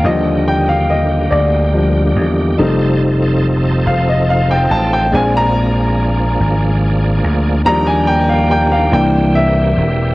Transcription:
X:1
M:6/8
L:1/16
Q:3/8=47
K:Eb
V:1 name="Upright piano"
e2 g f e2 d6- | d4 z2 f e f g =a g | a b6 z4 z | b a g f g f g2 =e4 |]
V:2 name="Upright piano" clef=bass
[D,F,G,]6 z2 [F,G,D]2 z2 | [G,=A,E]12 | [A,CD]2 z8 z2 | [F,G,D]2 z4 [=E,B,D]6 |]
V:3 name="Tonewheel organ"
[D,B,FG]12 | [F,CE=A]12 | [F,B,DA]12 | [E,B,DFG]6 [=E,B,CG]6 |]
V:4 name="Slap bass" clef=bass
E,,6 D,,4 _F,,2 | F,,,6 F,,,4 =A,,,2 | B,,,6 A,,,4 D,,2 | E,,6 C,,4 =E,,,2 |]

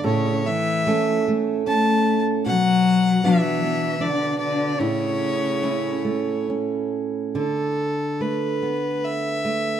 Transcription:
X:1
M:3/4
L:1/16
Q:1/4=74
K:D
V:1 name="Fiddle"
c2 e4 z2 a3 z | f4 e4 d2 d2 | c8 z4 | A4 B4 e4 |]
V:2 name="Steel-string acoustic guitar"
[A,,A]4 [A,CA]2 A,2 C4 | [B,,F]4 [B,DF]2 B,2 D4 | [A,,E]4 [A,CE]2 A,2 C4 | D,4 A,2 B,4 A,2 |]
V:3 name="Cello" clef=bass
C,2 E,4 z2 A,3 z | F,4 E,4 D,2 D,2 | C,8 z4 | z12 |]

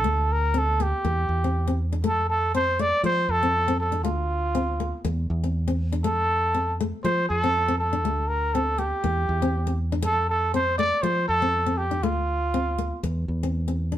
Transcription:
X:1
M:4/4
L:1/16
Q:"Swing 16ths" 1/4=120
K:F
V:1 name="Trumpet"
A2 B2 A2 G8 z2 | A2 A2 c2 d2 c2 A4 A2 | F8 z8 | A6 z2 c2 A4 A2- |
A2 B2 A2 G8 z2 | A2 A2 c2 d2 c2 A4 G2 | F8 z8 |]
V:2 name="Nylon-string guitar"
A,2 z2 C2 B,2 B,2 z C2 C2 D | A,2 z2 C2 A,2 A,2 z C2 C2 D | A,2 z2 C2 B,2 B,2 z C2 C2 D | A,2 z2 C2 A,2 A,2 z C2 C2 D |
A,2 z2 C2 B,2 B,2 z C2 C2 D | z4 C2 A,2 A,2 z C2 C2 D | A,2 z2 C2 B,2 z3 C2 C2 D |]
V:3 name="Fingered electric bass" clef=bass
D,,8 E,,2 E,,6 | F,,8 F,2 F,,6 | D,,8 E,,2 E,,6 | F,,8 F,2 F,,6 |
D,,8 E,,2 E,,6 | F,,8 F,2 F,,6 | D,,8 E,,2 E,,6 |]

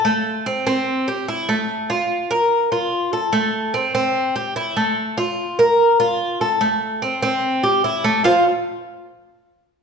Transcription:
X:1
M:4/4
L:1/8
Q:1/4=146
K:F
V:1 name="Cuban tres"
A,2 C C2 G E A,- | A, F2 B2 F2 A | A,2 C C2 G E A,- | A, F2 B2 F2 A |
A,2 C C2 G E A, | [Fcf] z6 z |]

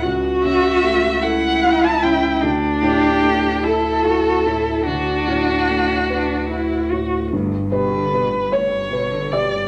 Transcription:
X:1
M:6/8
L:1/16
Q:3/8=50
K:Glyd
V:1 name="Violin"
z2 e4 f3 a g2 | z2 G4 A6 | F8- F2 z2 | z2 B4 c4 d2 |]
V:2 name="Felt piano"
z12 | z12 | z12 | z2 B4 c4 d2 |]
V:3 name="Felt piano"
C,,2 C,2 A,2 A2 E2 C,2 | D,,2 A,,2 A,2 A2 E2 A,,2 | D,,2 A,,2 A,2 B2 F2 A,,2 | G,,2 G2 B4 B2 G2 |]
V:4 name="Cello" clef=bass
F6 E6 | D6 E2 F2 E2 | D6 D2 E2 F2 | D,, G,, B,, D, B,, G,, D,, G,, B,, D, B,, G,, |]
V:5 name="Sub bass" clef=bass
C,,12 | D,,12- | D,,12 | G,,,12 |]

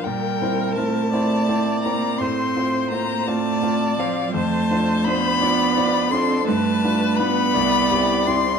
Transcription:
X:1
M:6/8
L:1/8
Q:3/8=56
K:F
V:1 name="Violin"
g2 a3 b | c'2 b a2 f | [K:Ddor] a2 b3 c' | a2 b3 c' |]
V:2 name="Viola"
B3 d3 | c3 d3 | [K:Ddor] c3 d d A | B3 d3 |]
V:3 name="Grand piano"
B,, [CEc] [CEc] [CEc] [CEc] [CEc] | A,, [CFc] [CFc] [CFc] [CFc] [CFc] | [K:Ddor] F,, [DFc] [DFc] [DFc] [DFc] [DFc] | G,, [DFB] [DFB] C,, [CEG] [CEG] |]
V:4 name="Cello"
G,2 A,3 B, | C2 B, A,2 F, | [K:Ddor] A,2 B,3 C | A,2 B,3 C |]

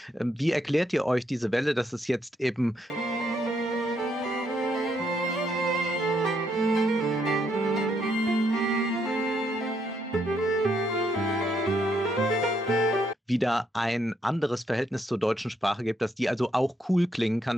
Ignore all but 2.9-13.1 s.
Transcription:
X:1
M:2/4
L:1/16
Q:1/4=118
K:F
V:1 name="Violin"
f2 b2 f2 b2 | g2 =b2 g2 c'2 | a2 c'2 a2 c'2 | z2 b2 z2 c'2 |
z2 a2 z2 b2 | c'4 b4 | a4 g2 z2 | z4 f4 |
g2 d2 e4 | f4 g4 |]
V:2 name="Violin"
B2 d2 B2 d2 | d2 f2 c2 e2 | c2 f2 c2 f2 | z2 g2 z2 g2 |
z2 f2 z2 f2 | f4 f4 | f4 e2 z2 | z2 c'2 z2 c'2 |
z2 c'2 z2 c'2 | z2 f2 z2 d2 |]
V:3 name="Cello"
c3 d B4 | A2 G2 A3 B | c3 d c4 | A2 G2 A3 B |
A2 G2 A3 B | G2 F2 G3 F | A4 z4 | F,,4 A,,4 |
G,,4 G,,4 | A,,4 B,,4 |]
V:4 name="Viola"
B,8 | =B,4 C4 | F,8 | E,4 A,4 |
D,4 G,4 | A,4 B,4 | C4 C2 z2 | A G A2 G2 F2 |
E4 G3 B | c A B2 A2 G2 |]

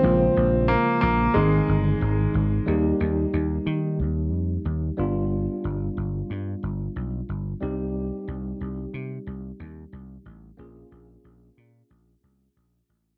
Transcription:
X:1
M:4/4
L:1/16
Q:"Swing 16ths" 1/4=91
K:Ebmix
V:1 name="Tine electric piano"
[D,F,A,B,F]8 [E,A,CEA]8 | [G,B,EG]12- [G,B,EG]2 [G,=B,=DF]2- | [G,=B,=DF]12- [G,B,DF]2 [G,CEG]2- | [G,CEG]12- [G,CEG]2 z2 |
[B,DFA]16 |]
V:2 name="Grand piano"
C4 B,2 B,2 A,6 z2 | z16 | z16 | z16 |
z16 |]
V:3 name="Slap bass" clef=bass
B,,,2 B,,,3 z B,,,2 A,,,2 G,,,2 A,,,2 A,,,2 | E,,2 E,,2 E,,2 E,2 E,,2 F,,2 E,,2 G,,,2- | G,,,2 G,,,2 G,,,2 G,,2 G,,,2 =B,,,2 G,,,2 C,,2- | C,,2 C,,2 C,,2 C,2 C,,2 E,,2 C,,2 =A,,,2 |
B,,,2 B,,,2 B,,,2 B,,2 B,,,2 C,,2 B,,,2 =A,,,2 |]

